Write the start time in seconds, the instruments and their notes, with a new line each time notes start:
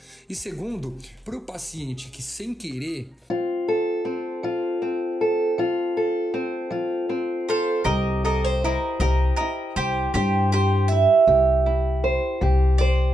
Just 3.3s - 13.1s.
Already playing: steel-string acoustic guitar C4
3.30 steel-string acoustic guitar F3 F4
3.68 steel-string acoustic guitar A4
4.05 steel-string acoustic guitar C4
4.43 steel-string acoustic guitar F3 F4
4.82 steel-string acoustic guitar C4
5.21 steel-string acoustic guitar A4
5.58 steel-string acoustic guitar F3 F4
5.97 steel-string acoustic guitar A4
6.34 steel-string acoustic guitar C4
6.70 steel-string acoustic guitar F3 F4
7.09 steel-string acoustic guitar C4
7.49 steel-string acoustic guitar A4, mandolin C5 F5
7.84 upright bass C2, steel-string acoustic guitar C3 G4, mandolin A#4 D#5
8.24 steel-string acoustic guitar A4, mandolin A#4 D#5
8.44 steel-string acoustic guitar C5
8.64 steel-string acoustic guitar E4, mandolin A#4 D#5
9.00 upright bass C2, steel-string acoustic guitar C3 G4, mandolin A#4 D#5
9.36 mandolin A#4 D#5
9.41 steel-string acoustic guitar E4
9.76 upright bass C2, mandolin G4 C5, steel-string acoustic guitar G4
10.14 upright bass G2, steel-string acoustic guitar C3 G4, mandolin G4 C5
10.52 mandolin G4 C5, steel-string acoustic guitar G4
10.88 steel-string acoustic guitar E4, mandolin E5
11.27 upright bass C2, steel-string acoustic guitar C3 G4
11.66 steel-string acoustic guitar E4
12.04 steel-string acoustic guitar C5
12.41 upright bass C2, steel-string acoustic guitar C3 G4
12.78 steel-string acoustic guitar C5, mandolin D5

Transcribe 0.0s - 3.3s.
E segundo, para o paciente que sem querer